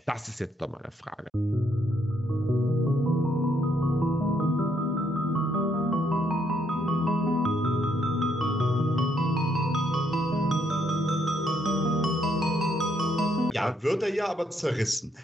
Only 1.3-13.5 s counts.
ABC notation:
X:1
M:4/4
L:1/8
Q:1/4=157
K:G#m
V:1 name="Synth bell"
d' e' d' e' d' c' d'2 | c' b a b d' c' b2 | d' e' d' e' d' c' d'2 | c' b a b d' c' b2 |
d' e' d' e' d' c' d'2 | c' b a b d' c' b2 | d' e' d' e' d' c' d'2 | c' b a b d' c' b2 |]
V:2 name="Ambient pad"
B,8- | B,8 | z8 | z8 |
z8 | z8 | z8 | z8 |]
V:3 name="Synth keys" clef=bass
G,, B,,4 G,, B,, D, | C, E,4 C, E, G, | D, =G,4 D, G, A, | E, G,4 E, G, B, |
G,, B,,4 G,, B,, D, | C, E,4 C, E, G, | D, =G,4 D, G, A, | E, G,4 E, G, B, |]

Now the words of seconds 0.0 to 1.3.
Das ist jetzt doch mal eine Frage.